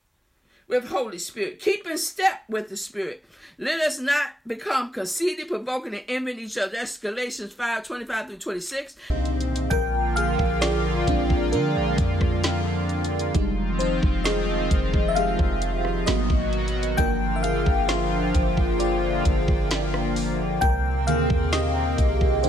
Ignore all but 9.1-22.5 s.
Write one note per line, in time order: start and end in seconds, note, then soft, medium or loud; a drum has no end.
9.10 9.68 C2 medium
9.10 9.67 A#2 medium
9.10 9.67 C3 medium
9.10 9.73 D#3 medium
9.10 9.73 A#3 soft
9.10 9.69 C4 medium
9.10 9.73 D4 medium
9.10 9.22 D#4 medium
9.10 9.21 C5 medium
9.25 closed hi-hat soft
9.40 closed hi-hat medium
9.56 closed hi-hat medium
9.70 10.37 A#1 loud
9.70 13.31 D3 medium
9.70 13.31 F3 medium
9.70 13.31 A#3 medium
9.70 13.31 F4 medium
9.70 10.14 A#4 medium
9.70 10.17 G5 loud
9.70 kick loud
9.70 closed hi-hat medium
10.16 10.59 G#4 medium
10.16 10.58 F5 loud
10.16 closed hi-hat medium
10.39 11.05 A#1 loud
10.39 kick loud
10.61 11.49 F4 medium
10.61 11.48 D5 loud
10.61 snare loud
10.61 closed hi-hat medium
11.07 11.55 A#1 loud
11.07 12.40 G#3 medium
11.07 12.40 C4 medium
11.07 11.53 D4 medium
11.07 kick loud
11.07 closed hi-hat medium
11.30 kick medium
11.52 11.78 D3 loud
11.52 12.86 D4 medium
11.52 12.85 A#4 medium
11.52 closed hi-hat medium
11.76 11.97 A#1 loud
11.98 13.31 F2 loud
11.98 kick loud
11.98 closed hi-hat medium
12.21 kick medium
12.21 cross-stick medium
12.44 snare loud
12.44 closed hi-hat medium
12.89 closed hi-hat soft
13.04 closed hi-hat medium
13.19 closed hi-hat medium
13.34 14.00 F1 loud
13.34 16.05 D#3 medium
13.34 16.05 F3 medium
13.34 13.95 G3 medium
13.34 13.95 G#3 medium
13.34 16.05 C4 medium
13.34 13.80 D#4 medium
13.34 16.05 F4 medium
13.34 kick loud
13.34 closed hi-hat medium
13.79 13.95 D#4 medium
13.79 13.93 C5 medium
13.79 closed hi-hat medium
14.03 14.68 F1 loud
14.03 kick loud
14.24 15.06 G#4 medium
14.24 15.11 D#5 medium
14.24 snare loud
14.24 closed hi-hat medium
14.71 15.36 F1 loud
14.71 kick loud
14.71 closed hi-hat medium
14.94 kick medium
15.08 15.16 E5 medium
15.15 15.58 G#3 soft
15.15 15.58 D#4 medium
15.15 15.58 G4 soft
15.15 16.04 G#4 medium
15.15 16.09 F5 loud
15.15 closed hi-hat medium
15.39 16.05 F1 loud
15.39 kick loud
15.62 closed hi-hat medium
15.85 cross-stick medium
16.06 16.29 G#1 loud
16.06 16.97 B2 medium
16.06 16.97 D#3 medium
16.06 16.94 F#3 medium
16.06 16.97 F#3 medium
16.06 16.94 A#3 medium
16.06 16.95 B3 medium
16.06 16.97 F#4 medium
16.06 16.72 F#4 medium
16.06 16.71 D#5 loud
16.06 snare loud
16.06 closed hi-hat medium
16.30 16.95 G#1 loud
16.30 kick loud
16.53 closed hi-hat soft
16.68 closed hi-hat medium
16.83 closed hi-hat medium
16.97 17.64 G1 loud
16.97 20.58 D3 medium
16.97 18.31 F3 medium
16.97 20.58 F3 medium
16.97 22.48 A#3 medium
16.97 18.31 A#3 medium
16.97 18.31 D4 medium
16.97 20.58 F4 medium
16.97 17.35 A#4 medium
16.97 17.37 G5 loud
16.97 kick loud
16.97 closed hi-hat medium
17.36 17.43 E5 medium
17.43 17.87 G#4 medium
17.43 17.85 F5 loud
17.43 closed hi-hat medium
17.66 18.32 G1 loud
17.66 kick loud
17.88 18.77 F4 medium
17.88 18.76 C5 medium
17.88 snare loud
17.88 closed hi-hat medium
18.34 19.22 G1 loud
18.34 kick loud
18.34 closed hi-hat medium
18.57 kick medium
18.79 20.13 F4 medium
18.79 20.12 D5 medium
18.79 closed hi-hat medium
19.25 20.58 G1 loud
19.25 kick loud
19.25 closed hi-hat medium
19.48 kick medium
19.71 snare loud
19.71 closed hi-hat medium
19.94 cross-stick medium
20.16 open hi-hat medium
20.61 21.10 C2 loud
20.61 22.48 A#2 medium
20.61 22.48 C3 medium
20.61 22.42 C4 medium
20.61 21.05 A#4 medium
20.61 21.04 G5 loud
20.61 kick loud
20.61 closed hi-hat medium
21.07 21.29 D2 loud
21.07 22.40 D3 medium
21.07 22.40 D#3 medium
21.07 22.40 A#3 medium
21.07 21.50 G#4 medium
21.07 21.54 F5 loud
21.07 closed hi-hat medium
21.30 21.96 D#2 loud
21.30 kick loud
21.52 22.40 G4 medium
21.52 22.46 D#5 loud
21.52 snare loud
21.52 closed hi-hat medium
21.98 22.46 C2 loud
21.98 kick loud
21.98 closed hi-hat medium
22.21 kick medium
22.43 22.48 A#1 loud
22.43 22.48 D#3 soft
22.43 22.48 A#3 soft
22.43 22.48 C4 loud
22.43 22.48 D4 medium
22.43 22.48 D#4 medium
22.43 22.48 C5 medium
22.43 closed hi-hat medium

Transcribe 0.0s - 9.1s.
with Holy Spirit. Keep in step with the Spirit. Let us not become conceited, provoking, and envying each other. That's Galatians 5 25 through 26.